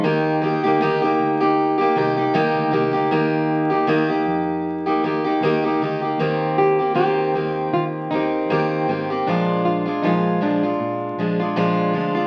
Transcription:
X:1
M:4/4
L:1/16
Q:"Swing 16ths" 1/4=78
K:Eb
V:1 name="Nylon-string guitar"
E12 z4 | z16 | z2 G2 G4 F2 E6 | D2 F2 E2 D8 z2 |]
V:2 name="Steel-string acoustic guitar"
[E,B,EG]2 [E,B,EG] [B,EG] [E,B,EG] [B,EG]2 [B,EG]2 [B,EG] [E,B,EG] [B,EG] [E,B,EG]2 [E,B,EG] [B,EG] | [E,B,EG]3 [B,EG] [E,B,EG] [B,EG]4 [B,EG] [E,B,EG] [B,EG] [E,B,EG] [B,EG] [E,B,EG] [B,EG] | [E,B,CG]3 [B,CG] [E,B,CG]2 [E,B,CG]4 [E,B,CG]2 [E,B,CG]2 [E,B,CG] [B,CG] | [B,,F,A,DF]3 [A,DF] [B,,F,A,F]2 [F,A,DF] [A,DF]3 [F,A,DF] [A,DF] [B,,F,A,DF]2 [F,A,DF] [A,DF] |]
V:3 name="Fingered electric bass" clef=bass
E,,3 D,,3 D,,4 C,,2 z D,, C,, D,, | E,,6 F,,6 E,,2 D,,2 | E,,6 E,,2 E,2 E,,2 E,,2 A,,,2 | B,,,6 B,,,2 B,,2 B,,,4 D,,2 |]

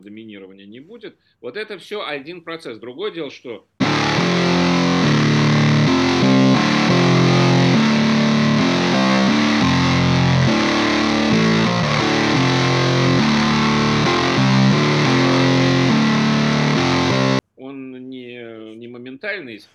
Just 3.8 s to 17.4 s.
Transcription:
X:1
M:4/4
L:1/16
Q:1/4=88
K:Dm
V:1 name="Distorted electric guitar" clef=bass
[D,,A,,D,]2 [F,,C,F,]4- [F,,C,F,] [D,,A,,D,]4- [D,,A,,D,] [F,,C,F,]2 [C,G,C]2 | [D,,A,,D,]2 [F,,C,F,]4- [F,,C,F,] [D,,A,,D,]4- [D,,A,,D,] [F,,C,F,]2 [C,G,C]2 | [D,,A,,D,]2 [F,,C,F,]4- [F,,C,F,] [D,,A,,D,]4- [D,,A,,D,] [A,,E,A,]2 [B,,F,] [D,,A,,] | [D,,A,,D,]2 [F,,C,F,]4- [F,,C,F,] [D,,A,,D,]4- [D,,A,,D,] [F,,C,F,]2 [C,G,C]2 |
[D,,A,,D,]2 [F,,C,F,]4- [F,,C,F,] [D,,A,,D,]4- [D,,A,,D,] [F,,C,F,]2 [C,G,C]2 |]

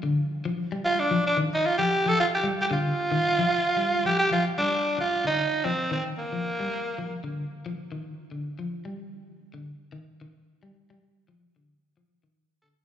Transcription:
X:1
M:4/4
L:1/16
Q:"Swing 16ths" 1/4=112
K:Gm
V:1 name="Tenor saxophone"
z6 F D2 D2 E F G2 A | F G2 G F8- F2 G G | F2 D3 F2 E3 C2 C2 B,2- | B,6 z8 z2 |
z16 | z12 z2 A z |]
V:2 name="Clean electric guitar" clef=bass
D,2 z F,2 G,2 z F,2 E,2 z F,2 F,- | F, z G,2 D,2 z E,2 F,2 z G,2 F,2 | F,2 G,2 z3 D,2 z F,2 E,2 z F,- | F, G,2 z F,2 D,2 z F,2 E,2 z D,2 |
F,2 G,2 z3 D,2 z E,2 E,2 z G,- | G, G,2 z F,2 D,2 z F,2 E,2 z D,2 |]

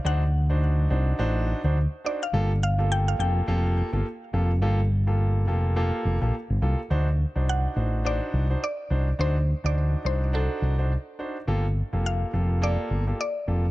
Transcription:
X:1
M:4/4
L:1/16
Q:"Swing 16ths" 1/4=105
K:Dphr
V:1 name="Synth pluck"
^f12 z2 d =f- | f2 f2 g f g8- g2- | g12 z4 | z4 ^f4 d4 d4 |
c3 d3 c2 A6 z2 | z4 f4 d4 d4 |]
V:2 name="Grand piano"
[DE^Fc] z2 [DEFc]3 [DEFc]2 [DEFc]3 [DEFc] z2 [DEFc] z | [B,FGA] z2 [B,FGA]3 [B,FGA]2 [B,FGA]3 [B,FGA] z2 [B,FGA] z | [B,FGA] z2 [B,FGA]3 [B,FGA]2 [B,FGA]3 [B,FGA] z2 [B,FGA] z | [DE^Fc] z2 [DEFc]3 [DEFc]2 [DEFc]3 [DEFc] z2 [DEFc] z |
[DE^Fc] z2 [DEFc]3 [DEFc]2 [DEFc]3 [DEFc] z2 [DEFc] z | [B,FGA] z2 [B,FGA]3 [B,FGA]2 [B,FGA]3 [B,FGA] z2 [B,FGA] z |]
V:3 name="Fingered electric bass" clef=bass
D,,6 C,,2 A,,,3 D,,2 z3 | G,,,6 F,,,2 F,,,3 G,,, z2 F,,,2 | G,,,6 F,,,4 F,,, B,,, z G,,, C,, z | D,,3 C,,3 A,,,4 C,,2 z2 C,,2 |
D,,3 D,,3 C,,4 C,,3 z3 | G,,,3 F,,,3 F,,,4 G,,,2 z2 F,,,2 |]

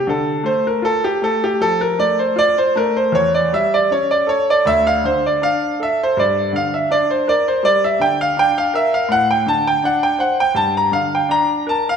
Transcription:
X:1
M:4/4
L:1/16
Q:1/4=80
K:Dm
V:1 name="Grand piano"
A2 c B A G A G A B d c d c B c | ^c d e d c d c d e f =c d f2 e c | d2 f e d c d c d e g f g f e f | ^f g a g f g f g a b =f g b2 a f |]
V:2 name="Grand piano"
D,2 A,2 F2 A,2 F,2 A,2 F2 A,2 | E,,2 G,2 ^C2 A2 D,,2 D,2 D2 A2 | G,,2 D,2 D2 B2 G,2 D,2 D2 B2 | A,,2 D,2 D2 c2 G,,2 D,2 D2 B2 |]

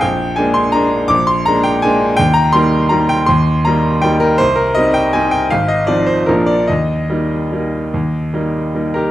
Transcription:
X:1
M:3/4
L:1/8
Q:1/4=161
K:Eb
V:1 name="Grand piano"
g2 a c' b2 | d' c' b g a2 | g b c'2 b g | c'2 b2 g B |
c B e g a g | f e d c B d | e6- | e4- e [GB] |]
V:2 name="Grand piano"
B,,,2 [A,B,D]2 [A,B,D]2 | B,,,2 [A,B,D]2 [A,B,D]2 | E,,2 [G,B,E]2 [G,B,E]2 | E,,2 [G,B,E]2 [G,B,E]2 |
C,,2 [G,CE]2 [G,CE]2 | A,,,2 [F,CE]2 [B,,,F,B,D]2 | E,,2 [G,B,E]2 [G,B,E]2 | E,,2 [G,B,E]2 [G,B,E]2 |]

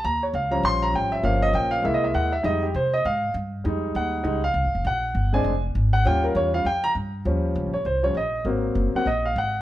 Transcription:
X:1
M:4/4
L:1/8
Q:"Swing" 1/4=200
K:Ebmix
V:1 name="Grand piano"
b d f b c' b g _f | f e g f (3=e ^d e _g e | e G c e f2 z2 | z2 _g3 f3 |
_g3 a2 z2 g | g B d f g b z2 | z3 d c d e2 | z3 _g e f g2 |]
V:2 name="Grand piano"
z3 [F,G,D]4- [F,G,D] | [F,B,D]4 [^G,B,=E]3 z | [G,A,E] z6 z | [G,A,E]4 [G,A,E] z3 |
z3 [A,C=D] z4 | [G,DF]3 [G,DF] z4 | [F,G,D]3 z2 [F,G,D] z2 | [_G,B,C]3 [G,B,C] z4 |]
V:3 name="Upright bass" clef=bass
E,,2 D,,2 B,,,2 A,,,2 | G,,,2 B,,,2 C,,2 ^D,,2 | F,,2 C,2 A,,2 G,,2 | F,,2 E,,2 D,,2 (3C,, A,,, F,,, |
B,,,2 G,,,2 F,,,2 A,,,2 | E,,2 _F,,2 =F,,2 G,,2 | E,,2 (3D,, B,,, G,,, C,,2 B,,,2 | A,,,2 _G,,, z B,,,2 A,,,2 |]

